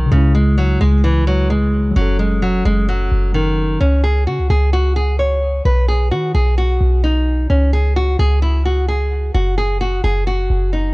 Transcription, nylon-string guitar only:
0, 0, Header, 1, 2, 480
1, 0, Start_track
1, 0, Key_signature, 4, "minor"
1, 0, Tempo, 461538
1, 119, Time_signature, 4, 2, 24, 8
1, 11367, End_track
2, 0, Start_track
2, 0, Title_t, "Nylon-string guitar"
2, 0, Program_c, 0, 24
2, 119, Note_on_c, 0, 49, 80
2, 331, Note_off_c, 0, 49, 0
2, 360, Note_on_c, 0, 56, 83
2, 572, Note_off_c, 0, 56, 0
2, 599, Note_on_c, 0, 54, 85
2, 811, Note_off_c, 0, 54, 0
2, 839, Note_on_c, 0, 56, 94
2, 1051, Note_off_c, 0, 56, 0
2, 1079, Note_on_c, 0, 52, 85
2, 1291, Note_off_c, 0, 52, 0
2, 1321, Note_on_c, 0, 54, 87
2, 1532, Note_off_c, 0, 54, 0
2, 1559, Note_on_c, 0, 56, 78
2, 2010, Note_off_c, 0, 56, 0
2, 2039, Note_on_c, 0, 54, 87
2, 2251, Note_off_c, 0, 54, 0
2, 2279, Note_on_c, 0, 56, 85
2, 2491, Note_off_c, 0, 56, 0
2, 2519, Note_on_c, 0, 54, 89
2, 2731, Note_off_c, 0, 54, 0
2, 2760, Note_on_c, 0, 56, 97
2, 2972, Note_off_c, 0, 56, 0
2, 3001, Note_on_c, 0, 54, 87
2, 3451, Note_off_c, 0, 54, 0
2, 3477, Note_on_c, 0, 51, 74
2, 3929, Note_off_c, 0, 51, 0
2, 3958, Note_on_c, 0, 61, 84
2, 4171, Note_off_c, 0, 61, 0
2, 4198, Note_on_c, 0, 68, 81
2, 4410, Note_off_c, 0, 68, 0
2, 4441, Note_on_c, 0, 66, 79
2, 4652, Note_off_c, 0, 66, 0
2, 4680, Note_on_c, 0, 68, 81
2, 4892, Note_off_c, 0, 68, 0
2, 4920, Note_on_c, 0, 66, 92
2, 5132, Note_off_c, 0, 66, 0
2, 5158, Note_on_c, 0, 68, 81
2, 5371, Note_off_c, 0, 68, 0
2, 5398, Note_on_c, 0, 73, 74
2, 5850, Note_off_c, 0, 73, 0
2, 5880, Note_on_c, 0, 71, 80
2, 6091, Note_off_c, 0, 71, 0
2, 6119, Note_on_c, 0, 68, 78
2, 6331, Note_off_c, 0, 68, 0
2, 6358, Note_on_c, 0, 66, 87
2, 6571, Note_off_c, 0, 66, 0
2, 6599, Note_on_c, 0, 68, 85
2, 6811, Note_off_c, 0, 68, 0
2, 6841, Note_on_c, 0, 66, 88
2, 7291, Note_off_c, 0, 66, 0
2, 7318, Note_on_c, 0, 63, 75
2, 7770, Note_off_c, 0, 63, 0
2, 7798, Note_on_c, 0, 61, 75
2, 8011, Note_off_c, 0, 61, 0
2, 8040, Note_on_c, 0, 68, 79
2, 8252, Note_off_c, 0, 68, 0
2, 8282, Note_on_c, 0, 66, 84
2, 8493, Note_off_c, 0, 66, 0
2, 8521, Note_on_c, 0, 68, 92
2, 8732, Note_off_c, 0, 68, 0
2, 8758, Note_on_c, 0, 64, 86
2, 8971, Note_off_c, 0, 64, 0
2, 9001, Note_on_c, 0, 66, 86
2, 9212, Note_off_c, 0, 66, 0
2, 9240, Note_on_c, 0, 68, 80
2, 9691, Note_off_c, 0, 68, 0
2, 9718, Note_on_c, 0, 66, 84
2, 9931, Note_off_c, 0, 66, 0
2, 9960, Note_on_c, 0, 68, 81
2, 10172, Note_off_c, 0, 68, 0
2, 10200, Note_on_c, 0, 66, 88
2, 10412, Note_off_c, 0, 66, 0
2, 10440, Note_on_c, 0, 68, 88
2, 10652, Note_off_c, 0, 68, 0
2, 10679, Note_on_c, 0, 66, 86
2, 11130, Note_off_c, 0, 66, 0
2, 11158, Note_on_c, 0, 63, 73
2, 11367, Note_off_c, 0, 63, 0
2, 11367, End_track
0, 0, End_of_file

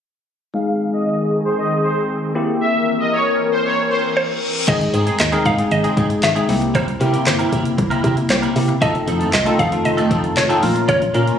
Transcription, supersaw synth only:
0, 0, Header, 1, 2, 480
1, 0, Start_track
1, 0, Tempo, 517241
1, 502, Time_signature, 4, 2, 24, 8
1, 10563, End_track
2, 0, Start_track
2, 0, Title_t, "Supersaw synth"
2, 0, Program_c, 0, 81
2, 502, Note_on_c, 0, 77, 95
2, 665, Note_off_c, 0, 77, 0
2, 862, Note_on_c, 0, 75, 79
2, 944, Note_off_c, 0, 75, 0
2, 980, Note_on_c, 0, 75, 87
2, 1063, Note_off_c, 0, 75, 0
2, 1343, Note_on_c, 0, 72, 68
2, 1424, Note_off_c, 0, 72, 0
2, 1463, Note_on_c, 0, 75, 80
2, 1626, Note_off_c, 0, 75, 0
2, 1703, Note_on_c, 0, 72, 82
2, 1784, Note_off_c, 0, 72, 0
2, 2421, Note_on_c, 0, 76, 95
2, 2585, Note_off_c, 0, 76, 0
2, 2783, Note_on_c, 0, 75, 74
2, 2864, Note_off_c, 0, 75, 0
2, 2903, Note_on_c, 0, 73, 88
2, 2985, Note_off_c, 0, 73, 0
2, 3262, Note_on_c, 0, 72, 69
2, 3344, Note_off_c, 0, 72, 0
2, 3380, Note_on_c, 0, 73, 80
2, 3544, Note_off_c, 0, 73, 0
2, 3620, Note_on_c, 0, 72, 78
2, 3702, Note_off_c, 0, 72, 0
2, 10563, End_track
0, 0, End_of_file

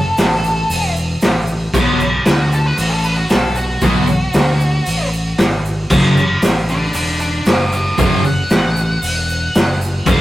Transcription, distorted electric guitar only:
0, 0, Header, 1, 2, 480
1, 0, Start_track
1, 0, Key_signature, 3, "minor"
1, 0, Tempo, 520833
1, 1608, Time_signature, 4, 2, 24, 8
1, 9402, End_track
2, 0, Start_track
2, 0, Title_t, "Distorted electric guitar"
2, 0, Program_c, 0, 30
2, 1607, Note_on_c, 0, 47, 80
2, 1617, Note_on_c, 0, 54, 96
2, 1619, Note_on_c, 0, 59, 112
2, 1800, Note_off_c, 0, 47, 0
2, 1805, Note_off_c, 0, 54, 0
2, 1806, Note_off_c, 0, 59, 0
2, 3526, Note_on_c, 0, 47, 101
2, 3532, Note_on_c, 0, 54, 93
2, 3538, Note_on_c, 0, 59, 107
2, 3720, Note_off_c, 0, 47, 0
2, 3723, Note_off_c, 0, 54, 0
2, 3726, Note_off_c, 0, 59, 0
2, 5450, Note_on_c, 0, 42, 90
2, 5459, Note_on_c, 0, 49, 94
2, 5465, Note_on_c, 0, 54, 101
2, 5642, Note_off_c, 0, 42, 0
2, 5647, Note_off_c, 0, 49, 0
2, 5650, Note_off_c, 0, 54, 0
2, 7357, Note_on_c, 0, 42, 90
2, 7369, Note_on_c, 0, 49, 103
2, 7370, Note_on_c, 0, 54, 97
2, 7554, Note_off_c, 0, 42, 0
2, 7560, Note_off_c, 0, 49, 0
2, 7561, Note_off_c, 0, 54, 0
2, 9271, Note_on_c, 0, 42, 93
2, 9282, Note_on_c, 0, 49, 97
2, 9289, Note_on_c, 0, 54, 94
2, 9402, Note_off_c, 0, 42, 0
2, 9402, Note_off_c, 0, 49, 0
2, 9402, Note_off_c, 0, 54, 0
2, 9402, End_track
0, 0, End_of_file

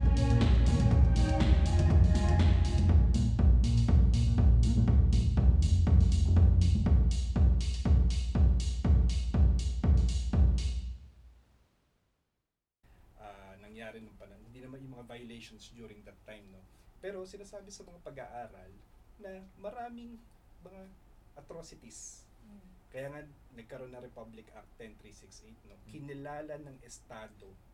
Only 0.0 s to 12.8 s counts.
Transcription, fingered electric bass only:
0, 0, Header, 1, 3, 480
1, 0, Start_track
1, 0, Tempo, 495868
1, 881, Time_signature, 4, 2, 24, 8
1, 12421, End_track
2, 0, Start_track
2, 0, Title_t, "Fingered electric bass"
2, 0, Program_c, 0, 33
2, 161, Note_on_c, 0, 46, 83
2, 240, Note_off_c, 0, 46, 0
2, 288, Note_on_c, 0, 46, 96
2, 357, Note_off_c, 0, 46, 0
2, 401, Note_on_c, 0, 34, 89
2, 638, Note_on_c, 0, 46, 78
2, 653, Note_off_c, 0, 34, 0
2, 719, Note_off_c, 0, 46, 0
2, 769, Note_on_c, 0, 46, 89
2, 837, Note_off_c, 0, 46, 0
2, 881, Note_on_c, 0, 39, 98
2, 960, Note_off_c, 0, 39, 0
2, 1120, Note_on_c, 0, 34, 84
2, 1199, Note_off_c, 0, 34, 0
2, 1361, Note_on_c, 0, 39, 88
2, 1514, Note_off_c, 0, 39, 0
2, 1597, Note_on_c, 0, 29, 85
2, 1753, Note_off_c, 0, 29, 0
2, 1839, Note_on_c, 0, 41, 90
2, 1994, Note_off_c, 0, 41, 0
2, 2078, Note_on_c, 0, 29, 85
2, 2158, Note_off_c, 0, 29, 0
2, 2208, Note_on_c, 0, 29, 79
2, 2277, Note_off_c, 0, 29, 0
2, 2320, Note_on_c, 0, 41, 97
2, 2474, Note_off_c, 0, 41, 0
2, 2559, Note_on_c, 0, 29, 79
2, 2639, Note_off_c, 0, 29, 0
2, 2688, Note_on_c, 0, 29, 93
2, 2757, Note_off_c, 0, 29, 0
2, 2800, Note_on_c, 0, 34, 94
2, 2879, Note_off_c, 0, 34, 0
2, 3039, Note_on_c, 0, 46, 90
2, 3119, Note_off_c, 0, 46, 0
2, 3280, Note_on_c, 0, 34, 91
2, 3434, Note_off_c, 0, 34, 0
2, 3518, Note_on_c, 0, 46, 83
2, 3673, Note_off_c, 0, 46, 0
2, 3760, Note_on_c, 0, 34, 76
2, 3839, Note_off_c, 0, 34, 0
2, 3999, Note_on_c, 0, 46, 83
2, 4079, Note_off_c, 0, 46, 0
2, 4128, Note_on_c, 0, 46, 95
2, 4196, Note_off_c, 0, 46, 0
2, 4239, Note_on_c, 0, 34, 87
2, 4479, Note_on_c, 0, 46, 76
2, 4494, Note_off_c, 0, 34, 0
2, 4559, Note_off_c, 0, 46, 0
2, 4608, Note_on_c, 0, 46, 91
2, 4677, Note_off_c, 0, 46, 0
2, 4720, Note_on_c, 0, 39, 94
2, 4799, Note_off_c, 0, 39, 0
2, 4959, Note_on_c, 0, 34, 88
2, 5039, Note_off_c, 0, 34, 0
2, 5200, Note_on_c, 0, 39, 90
2, 5354, Note_off_c, 0, 39, 0
2, 5439, Note_on_c, 0, 29, 81
2, 5594, Note_off_c, 0, 29, 0
2, 5680, Note_on_c, 0, 41, 77
2, 5760, Note_off_c, 0, 41, 0
2, 5920, Note_on_c, 0, 29, 84
2, 5999, Note_off_c, 0, 29, 0
2, 6049, Note_on_c, 0, 29, 97
2, 6117, Note_off_c, 0, 29, 0
2, 6161, Note_on_c, 0, 41, 89
2, 6400, Note_on_c, 0, 29, 78
2, 6415, Note_off_c, 0, 41, 0
2, 6479, Note_off_c, 0, 29, 0
2, 6531, Note_on_c, 0, 29, 89
2, 6598, Note_off_c, 0, 29, 0
2, 12421, End_track
3, 0, Start_track
3, 0, Title_t, "Muted fingered electric bass strokes"
3, 1248, Note_on_c, 9, 29, 42
3, 1345, Note_off_c, 9, 29, 0
3, 5086, Note_on_c, 9, 29, 42
3, 5183, Note_off_c, 9, 29, 0
3, 12421, End_track
0, 0, End_of_file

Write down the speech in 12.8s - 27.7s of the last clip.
ah, nangyari nung panahon. Hindi naman yung mga violations during that time, no. Pero sinasabi sa mga pag-aaral na maraming mga atrocities Mm. kaya nga nagkaroon ng Republic Act 10368 no. Kinilala ng estado.